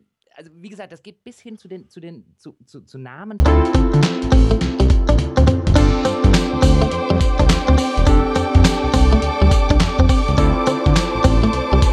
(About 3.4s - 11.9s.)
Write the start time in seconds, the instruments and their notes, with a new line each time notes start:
3.45 analog synth bass D2, synth keys C4 E4 F4 A4, clean electric guitar D4, closed hi-hat
3.65 closed hi-hat
3.74 analog synth bass D3, clean electric guitar C4, kick, closed hi-hat
3.94 analog synth bass D3, muted clean electric guitar stroke, closed hi-hat
4.03 muted clean electric guitar stroke, snare, clap, closed hi-hat
4.22 analog synth bass A1, closed hi-hat
4.32 analog synth bass A1, clean electric guitar C4, kick, open hi-hat
4.51 clean electric guitar A3, closed hi-hat
4.61 analog synth bass C2, snare, closed hi-hat
4.80 analog synth bass C2, clean electric guitar G3, closed hi-hat
4.90 muted clean electric guitar stroke, kick, closed hi-hat
5.09 analog synth bass A1, clean electric guitar D4, closed hi-hat
5.18 analog synth bass D2, muted clean electric guitar stroke, closed hi-hat, high tom
5.37 analog synth bass D2, clean electric guitar C4, closed hi-hat, mid tom
5.47 clean electric guitar C4, closed hi-hat, mid tom
5.67 analog synth bass F#1, closed hi-hat, floor tom
5.76 analog synth bass G1, synth keys C4 D4 F4 A4, clean electric guitar D4, string section C5 D5 G5 D6, kick, closed hi-hat, crash, tambourine
6.05 analog synth bass G2, clean electric guitar C4, closed hi-hat, tambourine
6.24 analog synth bass G2, muted clean electric guitar stroke, kick, closed hi-hat
6.33 muted clean electric guitar stroke, snare, clap, closed hi-hat, tambourine
6.53 analog synth bass D2
6.62 analog synth bass D2, clean electric guitar C4, kick, open hi-hat, tambourine
6.82 clean electric guitar A3, closed hi-hat
6.91 analog synth bass F2, closed hi-hat
7.10 analog synth bass F2, clean electric guitar G3
7.20 muted clean electric guitar stroke, kick, closed hi-hat, tambourine
7.39 analog synth bass C2, clean electric guitar D4, kick, closed hi-hat
7.49 analog synth bass D2, muted clean electric guitar stroke, snare, clap, closed hi-hat, tambourine
7.68 analog synth bass D2, clean electric guitar C4
7.78 clean electric guitar C4, open hi-hat, tambourine
7.97 analog synth bass E1, closed hi-hat
8.07 analog synth bass F1, synth keys C4 D4 G4 A4, clean electric guitar D4, string section A4, kick, closed hi-hat, tambourine
8.35 analog synth bass F2, clean electric guitar C4, closed hi-hat, tambourine
8.55 analog synth bass F2, muted clean electric guitar stroke, kick, closed hi-hat
8.65 muted clean electric guitar stroke, snare, clap, closed hi-hat, tambourine
8.84 analog synth bass C2
8.94 analog synth bass C2, clean electric guitar C4, kick, open hi-hat, tambourine
9.13 clean electric guitar A3, closed hi-hat
9.22 analog synth bass D2, closed hi-hat
9.41 analog synth bass D2, clean electric guitar G3
9.51 muted clean electric guitar stroke, kick, closed hi-hat, tambourine
9.70 analog synth bass C2, clean electric guitar D4, kick, closed hi-hat
9.80 analog synth bass F2, muted clean electric guitar stroke, snare, clap, closed hi-hat, tambourine
9.99 analog synth bass F2, clean electric guitar C4, kick
10.09 clean electric guitar C4, kick, open hi-hat, tambourine
10.28 analog synth bass C#2, closed hi-hat
10.37 analog synth bass D2, synth keys C4 E4 F4 A4, clean electric guitar D4, string section C5 A5, kick, closed hi-hat, tambourine
10.66 analog synth bass D3, clean electric guitar C4, closed hi-hat, tambourine
10.86 analog synth bass D3, muted clean electric guitar stroke, kick, closed hi-hat
10.96 muted clean electric guitar stroke, snare, clap, closed hi-hat, tambourine
11.15 analog synth bass A1
11.24 analog synth bass A1, clean electric guitar C4, kick, open hi-hat, tambourine
11.43 clean electric guitar A3, closed hi-hat
11.53 analog synth bass C2, closed hi-hat
11.72 analog synth bass C2, clean electric guitar G3
11.82 muted clean electric guitar stroke, kick, closed hi-hat, tambourine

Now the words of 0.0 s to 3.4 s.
also wie gesagt, das geht bis hin zu den, zu den zu, zu, zu Namen